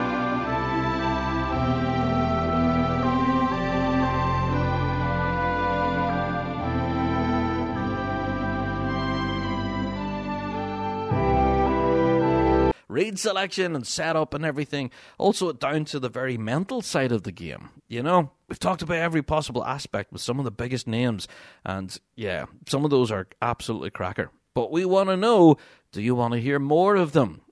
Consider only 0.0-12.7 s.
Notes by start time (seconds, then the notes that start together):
Already playing: B1 B2 D4 F4 G4 D5
0.45 C2 C3 E4 A4 A5
0.99 G4
1.51 E1 E2 C4 G4 E5 G5
2.03 A3
2.52 B3 G4 G5
3.02 C4 C5
3.52 F1 F2 C4 D5 A5
4.03 C5
4.47 C5
4.52 D4 B4 G5
5.03 F5
5.55 D4
6.09 G4
6.63 E1 E2 C4 E4 A4 G5
7.18 B3
7.75 G1 G2 C4 E4 G4 G5
8.87 C6
9.42 B5
9.98 D4 A5
10.54 A4 G5 A5
11.10 C2 C3 E3 G3 E4 G4 E5 G5
11.38 G3 G4 G5
11.66 E3 E4 B4 E5 B5
11.94 G3 G4 G5
12.20 C2 C3 E3 E4 A4 E5 A5
12.47 G3 G4 G5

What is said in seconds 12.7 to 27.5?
reed selection, and setup and everything. Also, down to the very mental side of the game. You know, we've talked about every possible aspect with some of the biggest names, and yeah, some of those are absolutely cracker. But we want to know do you want to hear more of them?